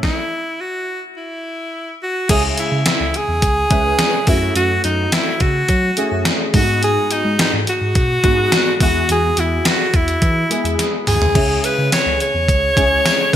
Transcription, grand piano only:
2.29 C#3 G#3 C#4 E4 G#4
3.70 G#3 C#4 E4 B4
4.27 A3 C#4 E4 F#4
5.97 A3 C#4 E4 G#4
6.54 G#2 G#3 A3 D#4 F#4
6.61 B3
8.23 G#3 B3 D#4 F#4
8.81 E3 G#3 B3 E4 F#4
10.50 G#3 B3 E4 G#4
11.34 C#3 G#3 C#4 E4 G#4
12.76 G#3 C#4 E4 G#4

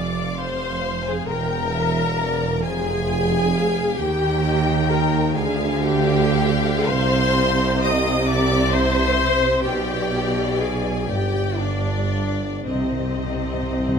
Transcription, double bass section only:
Already playing: F1
1.28 E1
2.64 F1
3.99 D#2
5.35 D2
6.87 C2
9.64 B1
11.09 G1
12.67 C2

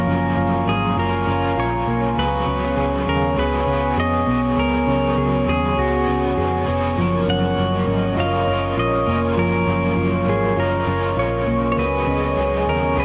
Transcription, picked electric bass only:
0.07 F#1
0.37 F#1
0.67 G#1
0.97 F#1
1.27 F#1
1.57 A#1
1.87 B1
2.17 C#2
2.47 C#2
2.77 C#2
3.07 D#2
3.37 C#2
3.67 C#2
3.97 F2
4.27 B1
4.57 C#2
4.87 C#2
5.17 C#2
5.48 D#2
5.77 C#2
6.08 C#2
6.37 F2
6.68 F1
6.97 F#1
7.27 F#1
7.58 F#1
7.87 G#1
8.17 F#1
8.47 F#1
8.77 A#1
9.07 F1
9.37 F#1
9.67 F#1
9.97 F#1
10.27 G#1
10.57 F#1
10.87 F#1
11.17 A#1
11.47 B1
11.77 C#2
12.07 C#2
12.37 C#2
12.67 D#2
12.97 C#2

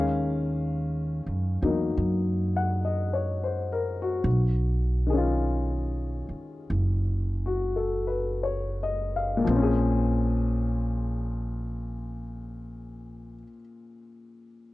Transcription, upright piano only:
Already playing: D#3 G#3 C#4 F5
1.62 F#3 A#3 D#4
2.56 F#5
2.85 D#5
3.13 C#5
3.44 C5
3.72 A#4
4.02 F#4
5.07 D#3 G#4
5.13 C#4 F4
7.46 F#4
7.76 A4
8.07 B4
8.43 C#5
8.83 D#5
9.16 F5
9.37 A#2
9.44 F3
9.50 C4
9.56 C#4
9.62 G#4

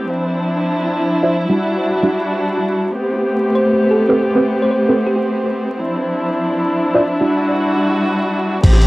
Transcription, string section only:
Already playing: C4
0.06 F3 D4 E4
1.49 G3 D4 F#4
2.92 A3 B3 C4 G4
5.78 F3 D4 E4
7.21 G3 F#4
8.64 A3 B3 C4 G4

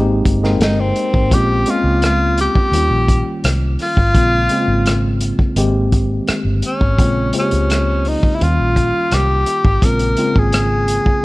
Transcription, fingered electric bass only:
Already playing: G#1
0.26 G1
0.60 G1
1.14 G#1
1.32 A#1
1.84 C#2
2.72 D#2
2.90 A#1
3.44 C2
3.97 G#1
4.14 A#1
4.68 G#1
5.56 G#1
6.29 muted fingered electric bass stroke
6.44 G1
6.81 G#1
6.98 A#1
7.52 C#2
8.41 D#2
8.59 A#1
9.12 C2
9.65 G#1
9.82 A#1
10.36 G#1

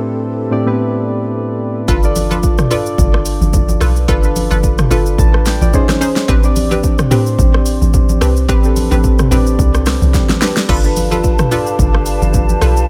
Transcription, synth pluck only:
1.88 F4 A4 B4
2.31 F4 A4 B4
2.71 F4 A4 B4
3.81 F4 A4 B4
4.08 F4 A4 B4
4.51 F4 A4 B4
4.91 F4 A4 B4
6.01 C#4 D#4 G#4 C5
6.28 C4 D4 G4 B4
6.71 C4 D4 G4 B4
7.11 C4 D4 G4 B4
8.21 C4 D4 G4 B4
8.49 C4 D4 G4 B4
8.91 C4 D4 G4 B4
9.31 C4 D4 G4 B4
10.41 C4 D4 G4 B4
10.69 F4 A4 B4
11.11 F4 A4 B4
11.51 F4 A4 B4
12.61 F4 A4 B4

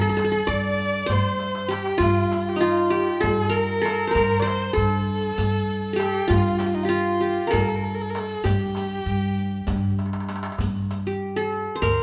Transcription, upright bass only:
Already playing: G2
0.48 G2
1.09 G2
2.00 G2
3.24 G2
4.15 G2
4.77 G2
5.38 G2
6.30 G2
7.54 G2
8.45 G2
9.06 G2
9.68 G2
10.59 G2
11.82 D2

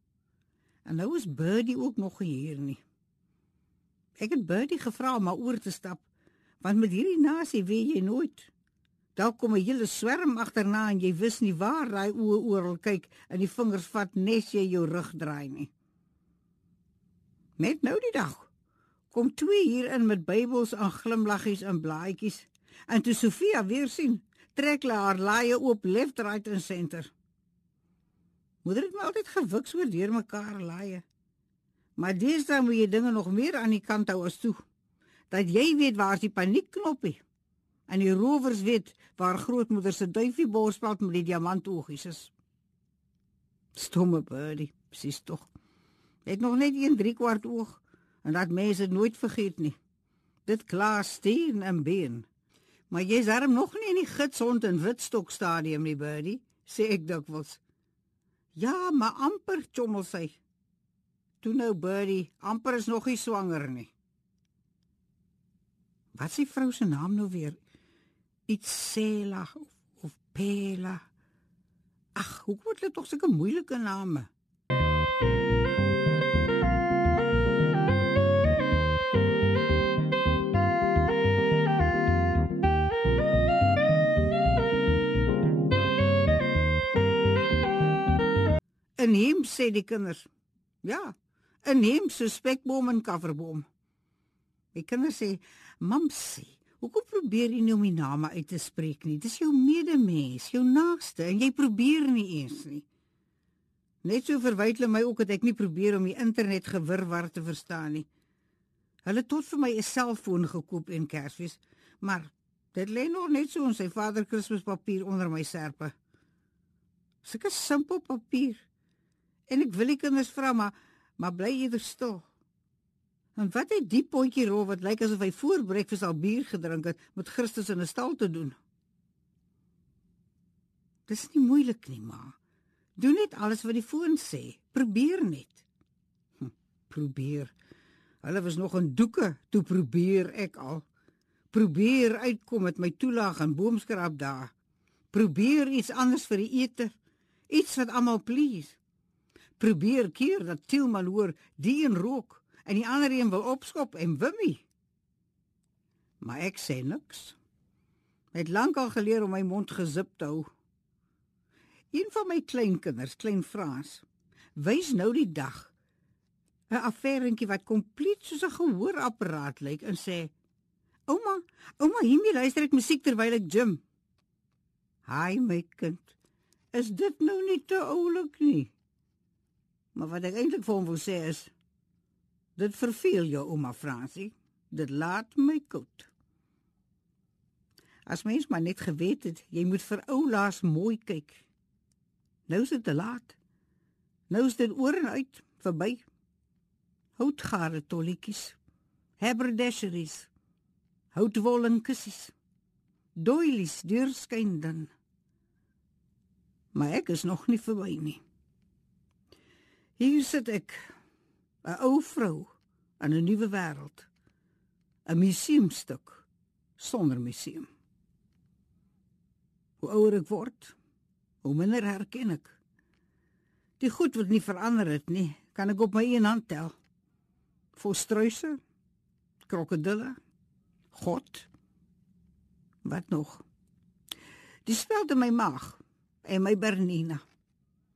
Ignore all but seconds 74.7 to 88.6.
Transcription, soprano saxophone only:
Already playing: C5
75.22 A#4
75.65 C5
76.21 C5
76.48 A#4
76.63 F4
77.19 A#4
77.74 G4
77.89 C5
78.16 C#5
78.45 D#5
78.60 C5
79.15 A#4
79.56 C5
80.12 C5
80.54 F4
81.09 A#4
81.66 G4
81.79 F4
82.63 G4
82.91 A#4
83.19 D#5
83.48 F5
83.76 D#5
84.32 F5
84.58 A#4
85.71 C5
85.98 C#5
86.27 D#5
86.40 C5
86.96 A#4
87.36 C5
87.64 G4
88.19 A#4
88.47 D#4

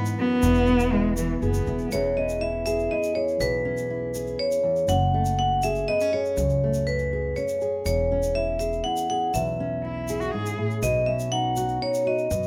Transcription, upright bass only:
0.43 E1
1.42 F#1
1.67 E1
1.92 E1
3.40 B1
4.88 F#1
6.37 C#2
7.85 E1
9.34 B1
10.82 B1
12.31 F#2

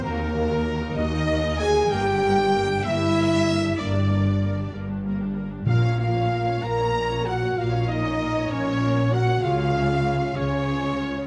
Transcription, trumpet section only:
0.02 A#4
0.97 D#5
1.59 G#5
1.90 G5
2.84 E5
3.79 D5
5.67 F5
5.99 F5
6.63 A#5
7.26 F#5
7.57 F5
7.88 D#5
8.50 C#5
9.12 F#5
9.42 F5
10.36 C#5

